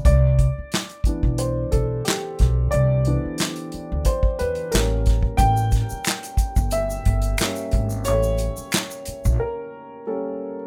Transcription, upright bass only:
X:1
M:4/4
L:1/16
Q:"Swing 16ths" 1/4=90
K:Am
V:1 name="Upright bass" clef=bass
C,,3 z4 B,,,3 B,,,2 z2 B,,,2 | C,,3 z4 D,, z2 E,,2 A,,,4 | A,,,3 z4 G,,,3 G,,,2 z2 ^G,,,2 | A,,,3 z4 _B,,, z8 |]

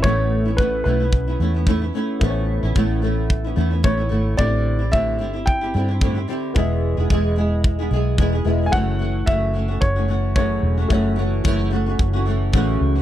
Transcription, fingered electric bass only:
X:1
M:4/4
L:1/16
Q:"Swing 16ths" 1/4=110
K:F#m
V:1 name="Fingered electric bass" clef=bass
A,,,6 B,,,4 E,,4 z2 | A,,,3 A,,, A,,,6 E,,2 A,,,2 G,,,2 | A,,,6 =G,,,4 =G,,4 z2 | E,,,3 E,,, E,,,6 B,,,2 E,,,2 E,,,2 |
F,,,4 F,,,4 F,,,6 E,,,2 | F,,,4 F,,,4 F,,,4 A,,,2 C,,2 |]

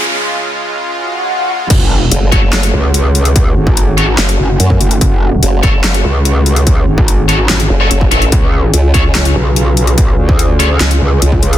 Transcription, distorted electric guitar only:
X:1
M:4/4
L:1/16
Q:1/4=145
K:F#m
V:1 name="Distorted electric guitar"
z16 | z6 [FAc] z8 z | z6 [FAc] z8 z | z6 [FAc] z8 z |
z6 [FAc] z4 [FAc] z2 [FAc] z | z6 [^EGc] z8 z | z6 [^EGc] z8 z |]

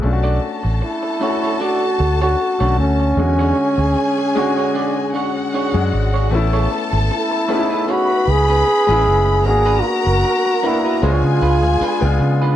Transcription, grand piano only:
X:1
M:4/4
L:1/16
Q:"Swing 16ths" 1/4=76
K:Bdor
V:1 name="Grand piano"
[A,CD^EF]4- [A,CDEF] z [A,CDF]6 z [D,A,CF]3 | [D,G,CF]4- [D,G,CF] z [D,G,CF]6 z [G,CDF]3 | [A,B,CE]4- [A,B,CE] z [A,B,C^DE]6 z [G,B,CE]3 | [^A,B,DF]4- [A,B,DF] z [A,B,DF]2 [G,B,D^E]4- [G,B,DE] [G,B,DE]3 |]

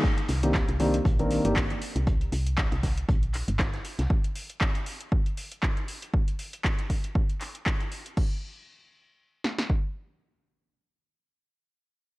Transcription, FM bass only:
X:1
M:4/4
L:1/16
Q:"Swing 16ths" 1/4=118
K:Cm
V:1 name="FM bass" clef=bass
z2 C,,3 C,,3 B,,,3 G,,,3 z C,,- | C,,2 C,,3 C,,3 B,,,3 G,,,3 z C,, | z16 | z16 |
z16 | z16 |]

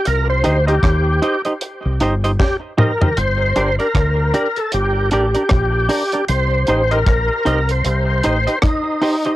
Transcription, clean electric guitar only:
X:1
M:4/4
L:1/16
Q:"Swing 16ths" 1/4=77
K:Gm
V:1 name="Clean electric guitar"
z2 [EGce] [EGce] z2 [EGce] [EGce] z2 [EGce] [EGce] z2 [EGce] [EGce] | z2 [DGBd] [DGBd] z2 [DGBd] z3 [DGBd] [DGBd] z2 [DGBd] [DGBd] | z2 [EGce] [EGce] z2 [EGce] z3 [EGce] [EGce] z2 [EGce] [EGce] |]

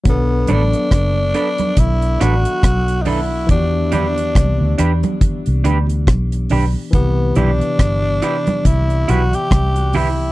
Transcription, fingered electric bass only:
X:1
M:4/4
L:1/16
Q:"Swing 16ths" 1/4=70
K:Bphr
V:1 name="Fingered electric bass" clef=bass
B,,,2 A,,, z F,,,2 z2 B,,,2 A,,, z B,,,4 | E,,4 C,, D,, E,, z2 C,, D,,2 B,,,2 B,,, z | C,,2 B,,, z G,,,2 z2 C,,2 B,,, z C,,4 |]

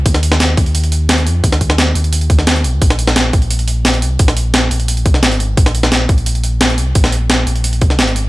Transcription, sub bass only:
X:1
M:4/4
L:1/16
Q:1/4=174
K:Cphr
V:1 name="Sub bass" clef=bass
E,,6 E,,8 F,,2 | E,,6 E,,8 B,,, E,, | B,,,6 B,,,8 C,,2 | B,,,6 B,,,4 C,,2 A,,,4 |
B,,,6 B,,,8 C,,2 | B,,,6 B,,,4 C,,2 A,,,4 |]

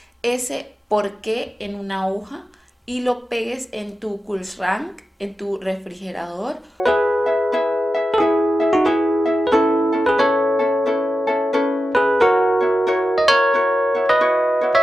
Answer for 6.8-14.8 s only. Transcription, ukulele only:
X:1
M:4/4
L:1/8
Q:"Swing" 1/4=90
K:E
V:1 name="Ukulele"
[EGBe] [EGe] [EGBe] [EGe] [EGBe] [EGe] [EGBe] [EGe] | [CEAB] [CEA] [CEAB] [CEA] [CEAB] [CEA] [CEAB] [CE] | [EF^Ac] [EFc] [EFAc] [EFc] [EFAc] [EFc] [EFc] [EFc] |]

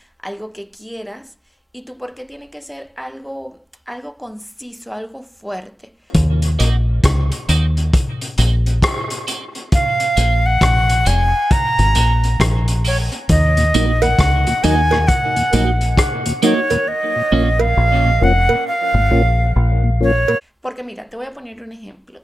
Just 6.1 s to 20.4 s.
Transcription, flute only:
X:1
M:4/4
L:1/16
Q:"Swing 16ths" 1/4=67
K:Ebm
V:1 name="Flute"
z16 | f3 g3 a2 b4 z2 d2 | e3 g3 a2 g4 z2 d2 | e3 f3 g2 f4 z2 d2 |]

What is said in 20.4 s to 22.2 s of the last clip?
Porque mira, te voy a poner un ejemplo.